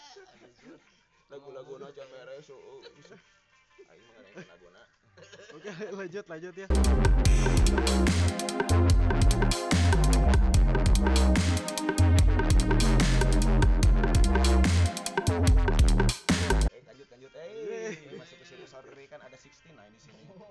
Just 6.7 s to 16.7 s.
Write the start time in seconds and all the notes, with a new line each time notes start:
Already playing: C2 G#3 C4 G4
6.75 closed hi-hat
6.84 C2, closed hi-hat
6.96 F1
7.05 kick, cross-stick, closed hi-hat
7.16 G#1
7.25 F1 F4, kick, closed hi-hat, crash
7.46 cross-stick
7.57 kick, closed hi-hat
7.66 C2, closed hi-hat
7.78 cross-stick
7.87 open hi-hat
8.08 F2, snare, closed hi-hat
8.28 closed hi-hat
8.39 closed hi-hat
8.49 closed hi-hat
8.60 cross-stick
8.69 F2, closed hi-hat
8.90 kick, closed hi-hat
9.10 D#1, cross-stick
9.22 kick, closed hi-hat
9.31 closed hi-hat
9.42 cross-stick
9.51 open hi-hat
9.72 F2, snare, closed hi-hat
9.93 G#1, cross-stick, closed hi-hat
10.04 closed hi-hat
10.13 closed hi-hat
10.24 C2
10.34 kick, cross-stick, closed hi-hat
10.54 F1 D#4, kick, closed hi-hat
10.75 cross-stick
10.86 kick, closed hi-hat
10.95 C2, closed hi-hat
11.07 cross-stick
11.16 open hi-hat
11.36 F2, snare, closed hi-hat
11.57 closed hi-hat
11.68 closed hi-hat
11.78 closed hi-hat
11.89 cross-stick
11.98 F2, closed hi-hat
12.19 kick, closed hi-hat
12.39 D#1, cross-stick
12.50 kick, closed hi-hat
12.60 closed hi-hat
12.71 cross-stick
12.80 F1, open hi-hat
13.01 snare, closed hi-hat
13.21 F1, cross-stick, closed hi-hat
13.32 closed hi-hat
13.42 closed hi-hat
13.62 F1, kick, cross-stick, closed hi-hat
13.83 F1 F4, kick, closed hi-hat
14.04 cross-stick
14.15 kick, closed hi-hat
14.24 C2, closed hi-hat
14.35 cross-stick
14.45 open hi-hat
14.65 F2, snare, closed hi-hat
14.86 closed hi-hat
14.97 closed hi-hat
15.06 closed hi-hat
15.17 cross-stick
15.27 F2, closed hi-hat
15.47 kick, closed hi-hat
15.68 D#1, cross-stick
15.79 kick, closed hi-hat
15.88 closed hi-hat
16.00 cross-stick
16.09 open hi-hat
16.30 F2, snare, closed hi-hat
16.50 G#1, cross-stick, closed hi-hat
16.61 closed hi-hat